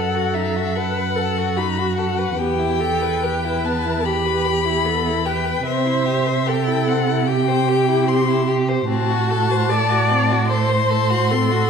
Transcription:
Already playing: cello F#2, violin A4 F#5, viola A4
0.14 violin F#4
0.34 violin D#4 E5
0.56 violin F#4
0.75 violin A4 F#5, viola B4
0.97 violin B4
1.16 viola A4, violin A4
1.38 violin F#4
1.56 violin D#4 B5, viola F#4
1.78 violin F#4
1.97 violin A4 F#5
2.18 violin B4
2.37 cello E2, violin B3 G5, viola G4
2.58 violin E4
2.80 violin G4, viola A4
3.02 violin B4
3.23 violin G4, viola B4
3.44 violin E4
3.65 violin B3 A5
3.85 violin E4
4.04 violin G4 B5, viola G4
4.25 violin B4
4.45 violin G4
4.65 violin E4
4.85 violin B3, viola A4
5.06 violin E4
5.25 violin G4 G5, viola B4
5.46 violin B4
5.65 cello C3, violin C4 E5, viola C5
5.85 violin E4
6.06 violin G4
6.27 violin C5
6.46 violin G4 G5, viola A4
6.67 violin E4
6.88 violin C4 F#5
7.08 violin E4
7.27 viola G4, violin G4 G5
7.47 violin C5
7.68 violin G4
7.88 violin E4
8.08 violin C4 C6
8.28 violin E4
8.48 violin G4
8.69 violin C5
8.88 cello A2, violin C4 A5, viola F#4
9.10 violin F#4
9.30 violin A4
9.51 violin C5
9.69 violin A4, viola D5
9.90 violin F#4
10.09 violin C4
10.30 violin F#4
10.49 violin A4 C6, viola C5
10.69 violin C5
10.90 violin A4
11.10 violin F#4
11.30 violin C4, viola A4
11.51 violin F#4

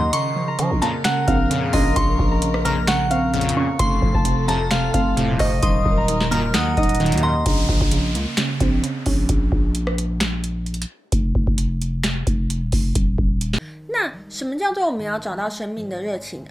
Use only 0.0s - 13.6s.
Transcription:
Already playing: 808-style bass D#2, synth pluck D#3 A#3 D#4 D#5, string section F#3 D#4 A#4, harp D#5 F#5 A#5 C6, synth bell A#5
0.13 synth pluck C#3, string section C#3 A#4, harp C6, synth bell C#6, closed hi-hat
0.36 synth pluck F3
0.48 harp A#5
0.59 synth pluck C#3, 808-style bass F3, closed hi-hat
0.71 808-style bass A#1
0.82 analog polysynth F2 A#2 C#3, synth pluck A#3, synth bell A5, harp A#5, closed hi-hat
1.04 synth pluck C#3, harp F#5, synth bell A#5, finger snap, snare, closed hi-hat
1.27 808-style bass A#1, synth pluck C4, harp F5, kick, closed hi-hat
1.50 analog polysynth F2 A#2 C#3, synth pluck C#3, closed hi-hat
1.73 808-style bass A#1, synth pluck C#4, harp D#5, synth bell C6, kick, open hi-hat
1.96 808-style bass A#1, synth pluck C#3, harp C6, synth bell C#6, kick, closed hi-hat
2.19 808-style bass A#1, synth pluck F3, kick
2.31 harp A#5
2.42 synth pluck C#3, closed hi-hat
2.54 cross-stick
2.65 analog polysynth F2 A#2 C#3, synth pluck A#3, harp A#5, synth bell F6, closed hi-hat
2.87 synth pluck C#3, harp F#5, synth bell C#6, finger snap, snare, closed hi-hat
3.10 synth pluck C4, harp F5, closed hi-hat
3.34 analog polysynth F2 A#2 C#3, synth pluck C#3, closed hi-hat
3.41 closed hi-hat
3.49 closed hi-hat
3.56 synth pluck C#4, harp C#6
3.79 808-style bass F1, synth pluck C3, string section F3 A4, harp C6, synth bell C6, kick, closed hi-hat
4.02 808-style bass F1, synth pluck F3, kick
4.14 808-style bass F1, harp A5, kick
4.24 synth pluck C3, closed hi-hat
4.48 analog polysynth F2 A2 C3, synth pluck A3, harp A5, synth bell A#5, closed hi-hat
4.71 synth pluck C3, harp F5, synth bell C6, finger snap, snare, closed hi-hat
4.94 808-style bass F1, synth pluck C4, harp F5, kick, closed hi-hat
5.17 analog polysynth F2 A2 C3, synth pluck C3, closed hi-hat
5.29 808-style bass D#1
5.39 808-style bass F1, synth pluck C5, harp D#5, synth bell C#6, kick, open hi-hat
5.62 808-style bass D#1, synth pluck D#3, string section F#3 D#4 A#4, harp C6, synth bell D#6, kick, closed hi-hat
5.85 808-style bass D#1, synth pluck F#3, kick
5.97 harp A#5
6.08 synth pluck D#3, closed hi-hat
6.21 snare
6.31 analog polysynth F#2 A#2 D#3, synth pluck A#3, harp A#5, synth bell F6, closed hi-hat
6.54 808-style bass D#2, synth pluck D#3, harp F#5, synth bell D#6, finger snap, snare, closed hi-hat
6.77 808-style bass D#1, synth pluck D#4, harp D#5, kick, closed hi-hat
6.83 closed hi-hat
6.89 closed hi-hat
6.95 closed hi-hat
7.00 analog polysynth F#2 A#2 D#3, synth pluck D#3, closed hi-hat
7.06 closed hi-hat
7.12 808-style bass D#2, closed hi-hat
7.18 closed hi-hat
7.23 synth pluck D#5, synth bell A#5, harp C6
7.46 808-style bass A#1, synth pluck C#3, kick, closed hi-hat, downlifter
7.69 808-style bass A#1, synth pluck F3, kick
7.81 808-style bass A#1, kick
7.91 synth pluck C#3, closed hi-hat
8.15 808-style bass C#2, synth pluck A#3, closed hi-hat
8.37 synth pluck C#3, finger snap, snare, closed hi-hat
8.60 808-style bass A#1, synth pluck C4, kick, closed hi-hat
8.83 synth pluck C#3, closed hi-hat
9.06 808-style bass A#1, synth pluck C#4, kick, open hi-hat
9.29 808-style bass A#1, kick, closed hi-hat
9.52 808-style bass A#1, kick
9.75 closed hi-hat
9.87 cross-stick
9.98 closed hi-hat
10.20 finger snap, snare, closed hi-hat
10.44 closed hi-hat
10.66 closed hi-hat
10.74 closed hi-hat
10.82 closed hi-hat
11.12 808-style bass F1, kick, closed hi-hat
11.35 808-style bass F1, kick
11.47 808-style bass F1, kick
11.58 closed hi-hat
11.82 closed hi-hat
12.03 finger snap, snare, closed hi-hat
12.27 808-style bass F1, kick, closed hi-hat
12.50 closed hi-hat
12.62 808-style bass D#1
12.72 808-style bass F1, kick, open hi-hat
12.95 808-style bass D#1, kick, closed hi-hat
13.18 808-style bass D#1, kick
13.41 closed hi-hat
13.53 snare

